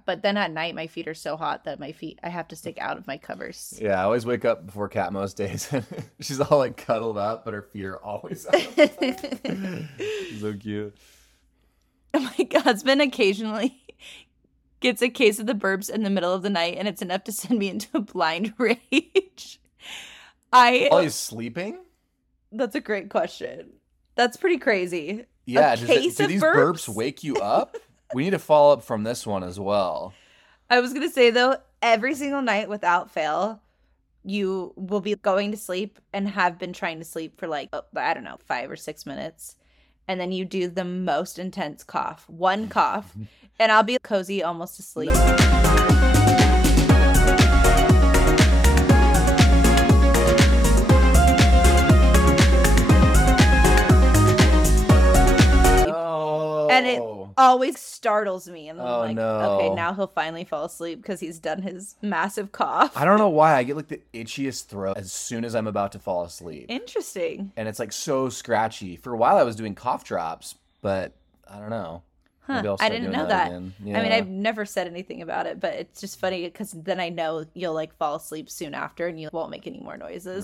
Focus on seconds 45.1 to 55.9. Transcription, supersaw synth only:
45.10 45.61 F#3 loud
45.10 45.61 D#4 loud
45.10 45.61 G#4 medium
45.10 45.61 C5 loud
45.64 46.12 F#3 medium
45.64 46.12 D#4 medium
45.64 46.12 G#4 medium
45.64 46.12 C5 medium
46.39 46.52 F#3 loud
46.39 46.52 D#4 medium
46.39 46.52 G#4 medium
46.39 46.52 C5 loud
46.89 47.61 C#4 loud
46.89 47.61 F#4 medium
46.89 47.61 A#4 medium
46.89 47.61 D#5 loud
47.64 48.12 C#4 medium
47.64 48.12 F#4 medium
47.64 48.12 A#4 medium
47.64 48.12 D#5 loud
48.14 48.86 C#4 medium
48.14 48.86 F#4 medium
48.14 48.86 A#4 medium
48.14 48.86 F5 medium
48.89 49.61 A#3 loud
48.89 49.61 F4 medium
48.89 49.61 G#4 loud
48.89 49.61 C#5 loud
49.64 50.12 A#3 medium
49.64 50.12 F4 medium
49.64 50.12 G#4 medium
49.64 50.12 C#5 medium
50.14 50.86 A#3 medium
50.14 50.86 F4 medium
50.14 50.86 G#4 medium
50.14 50.86 D#5 medium
50.89 51.61 F3 loud
50.89 51.61 C#4 medium
50.89 51.61 G#4 medium
50.89 51.61 C5 loud
51.64 52.12 F3 medium
51.64 52.12 C#4 medium
51.64 52.12 G#4 medium
51.64 52.12 C5 medium
52.14 52.86 F3 medium
52.14 52.86 C#4 medium
52.14 52.86 G#4 medium
52.14 52.86 C#5 medium
52.89 53.61 F#3 loud
52.89 53.61 D#4 medium
52.89 53.61 G#4 medium
52.89 53.61 C5 loud
53.64 54.12 F#3 medium
53.64 54.12 D#4 medium
53.64 54.12 G#4 medium
53.64 54.12 C5 loud
54.39 54.52 F#3 loud
54.39 54.52 D#4 medium
54.39 54.52 G#4 medium
54.39 54.52 C5 loud
54.89 55.61 C#4 loud
54.89 55.61 F#4 medium
54.89 55.61 A#4 medium
54.89 55.61 D#5 loud
55.64 55.85 C#4 medium
55.64 55.85 F#4 medium
55.64 55.85 A#4 medium
55.64 55.85 D#5 loud

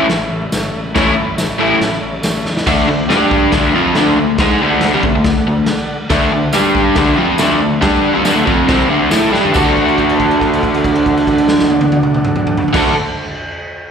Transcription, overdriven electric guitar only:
0.95 1.13 A2 loud
0.95 1.13 E3 loud
0.95 1.13 A3 loud
0.95 1.13 C#4 loud
0.95 1.14 E4 loud
1.59 1.77 A2 medium
1.59 1.77 E3 loud
1.59 1.77 A3 loud
1.59 1.78 C#4 loud
1.59 1.78 E4 loud
2.67 2.87 D3 medium
2.67 2.87 A3 loud
2.67 2.88 D4 loud
2.88 3.06 D3 medium
2.88 3.09 A3 medium
3.09 3.52 G3 medium
3.09 3.52 D4 medium
3.09 3.52 G4 loud
3.52 3.74 D3 loud
3.52 3.74 A3 loud
3.52 3.75 D4 loud
3.75 3.95 F3 medium
3.75 3.96 C4 medium
3.75 3.96 F4 loud
3.96 4.17 D3 medium
3.96 4.17 A3 loud
3.96 4.18 D4 loud
4.18 4.35 D3 medium
4.18 4.35 A3 medium
4.40 4.60 G#3 medium
4.40 4.60 D#4 loud
4.40 4.61 G#4 loud
4.61 4.92 D3 loud
4.61 4.93 A3 loud
4.61 4.93 D4 loud
4.93 5.03 C3 loud
4.93 5.03 G3 loud
5.04 5.14 D3 medium
5.04 5.14 A3 medium
5.15 5.32 D3 medium
5.15 5.32 A3 medium
5.47 5.64 D3 medium
5.47 5.64 A3 medium
6.10 6.31 D3 loud
6.10 6.31 A3 loud
6.10 6.32 D4 loud
6.32 6.49 D3 medium
6.32 6.49 A3 medium
6.54 6.96 G3 medium
6.54 6.96 D4 medium
6.54 6.96 G4 loud
6.98 7.17 D3 loud
6.98 7.18 A3 loud
6.98 7.18 D4 loud
7.18 7.39 F3 loud
7.18 7.39 C4 medium
7.18 7.39 F4 medium
7.39 7.59 D3 medium
7.39 7.60 A3 loud
7.39 7.61 D4 medium
7.61 7.78 D3 medium
7.61 7.78 A3 medium
7.81 8.13 G3 medium
7.81 8.13 D4 loud
7.81 8.14 G4 loud
8.13 8.24 F3 loud
8.13 8.24 C4 loud
8.24 8.35 G3 medium
8.24 8.35 D4 loud
8.34 8.45 D3 medium
8.34 8.46 A3 loud
8.45 8.67 F3 medium
8.45 8.67 C4 loud
8.45 8.68 F4 medium
8.68 8.89 C3 loud
8.68 8.89 G3 loud
8.68 8.89 C4 loud
8.89 9.10 D3 medium
8.89 9.09 A3 medium
8.89 9.11 D4 loud
9.11 9.32 A3 medium
9.11 9.32 E4 medium
9.11 9.32 A4 loud
9.32 9.52 G3 medium
9.32 9.53 D4 medium
9.32 9.54 G4 loud
9.53 12.72 D3 loud
9.53 12.75 D4 loud
9.53 12.75 F#4 loud
9.53 12.77 A4 loud
12.73 12.92 D3 medium
12.73 12.93 D4 loud
12.73 12.94 F#4 loud
12.77 12.94 A4 loud

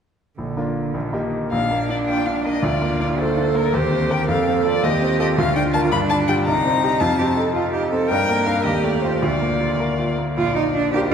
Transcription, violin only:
1.52 1.87 F5 medium
1.90 1.98 D5 medium
2.08 2.27 G5 medium
2.26 2.44 F5 medium
2.45 2.65 D#5 medium
2.64 3.00 D5 medium
3.01 3.08 D5 medium
3.19 3.57 C5 medium
3.56 3.76 A#4 medium
3.74 4.13 C5 medium
4.11 4.28 G5 medium
4.29 4.65 F5 medium
4.66 4.85 D5 medium
4.84 5.19 D#5 medium
5.20 5.27 D#5 medium
5.38 5.55 F5 medium
5.56 5.63 G5 medium
5.74 5.81 A5 medium
5.92 5.99 B5 medium
6.09 6.17 A5 medium
6.28 6.35 G5 medium
6.45 7.02 A#5 medium
7.00 7.37 A5 medium
8.09 8.44 G5 medium
8.46 8.65 F5 medium
8.64 8.85 D#5 medium
8.83 9.03 D5 medium
9.02 9.20 C5 medium
9.21 10.16 D5 medium
10.38 10.90 D5 medium
10.94 11.13 C5 soft

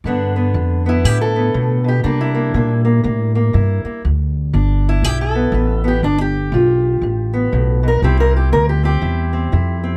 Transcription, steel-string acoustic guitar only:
0.06 0.51 G2 medium
0.06 2.04 D3 soft
0.06 0.35 B3 medium
0.06 1.05 D4 soft
0.36 0.85 B3 soft
0.54 1.00 G2 medium
0.86 1.35 B3 soft
0.86 1.55 E4 medium
1.05 1.50 G2 medium
1.05 1.21 G4 medium
1.21 1.88 A4 medium
1.36 2.02 B3 soft
1.54 1.84 A2 medium
1.84 2.03 B2 medium
1.88 2.03 G4 medium
2.03 2.50 C3 medium
2.03 5.24 G3 soft
2.03 2.33 A#3 soft
2.03 2.70 D4 medium
2.21 3.53 E4 medium
2.35 2.54 A#3 soft
2.55 3.00 C3 medium
2.55 2.83 A#3 soft
2.85 3.03 A#3 medium
3.04 3.49 C3 medium
3.04 3.34 A#3 soft
3.35 3.84 A#3 soft
3.53 3.99 C3 medium
3.53 4.01 E4 soft
3.85 4.02 A#3 soft
4.05 4.50 G2 medium
4.53 4.99 G2 medium
4.53 5.04 D4 medium
4.89 5.54 E4 medium
5.04 5.49 G2 medium
5.04 5.20 G4 medium
5.21 5.87 A4 medium
5.35 5.53 B3 soft
5.54 5.99 G2 medium
5.54 5.83 B3 soft
5.84 6.01 B3 soft
5.84 6.04 G4 medium
6.04 6.49 G2 medium
6.04 6.20 D4 medium
6.21 7.70 G4 medium
6.53 6.99 G2 medium
6.53 8.01 F4 soft
7.03 7.49 G2 medium
7.34 8.01 B3 soft
7.52 7.83 A2 medium
7.83 8.02 B2 medium
7.88 8.03 A#4 medium
8.03 8.49 C3 medium
8.03 9.96 G3 medium
8.03 8.83 C4 medium
8.03 9.01 E4 soft
8.03 8.20 G4 medium
8.20 8.36 A#4 medium
8.36 8.52 G4 medium
8.52 8.98 C3 medium
8.52 8.69 A#4 loud
8.69 8.84 G4 medium
8.83 9.32 C4 soft
8.83 9.85 G4 medium
9.01 9.48 C3 medium
9.01 9.51 E4 soft
9.33 9.82 C4 soft
9.52 9.96 C3 medium
9.52 9.96 E4 soft
9.84 9.96 C4 soft

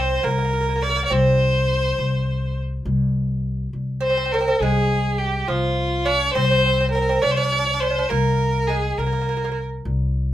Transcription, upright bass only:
0.00 0.20 C2 loud
0.24 1.07 C2 medium
1.11 1.94 C2 loud
1.98 2.82 C2 medium
2.85 3.69 C2 medium
3.73 4.56 C2 medium
4.60 5.44 C2 medium
5.49 6.32 C2 medium
6.36 7.19 C2 medium
7.23 8.06 C2 medium
8.11 8.94 C2 medium
8.98 9.81 C2 medium
9.85 10.33 C2 medium

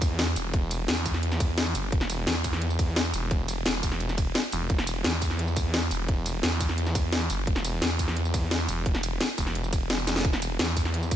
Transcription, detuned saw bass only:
0.00 0.35 E2 loud
0.36 0.87 E1 loud
0.88 1.74 E2 loud
1.75 1.91 F#1 loud
1.92 2.08 E1 loud
2.10 2.26 E1 loud
2.27 3.12 E2 loud
3.14 3.64 E1 loud
3.66 3.82 E1 loud
3.83 4.34 E1 loud
4.52 4.68 E1 loud
4.70 4.86 E1 loud
4.87 5.03 E1 loud
5.04 5.90 E2 loud
5.91 6.42 E1 loud
6.43 7.28 E2 loud
7.30 7.46 F#1 loud
7.47 7.63 E1 loud
7.64 7.80 E1 loud
7.82 8.67 E2 loud
8.69 9.19 E1 loud
9.38 10.23 E1 loud
10.25 10.41 E1 loud
10.42 10.58 E1 loud
10.59 11.16 E2 loud

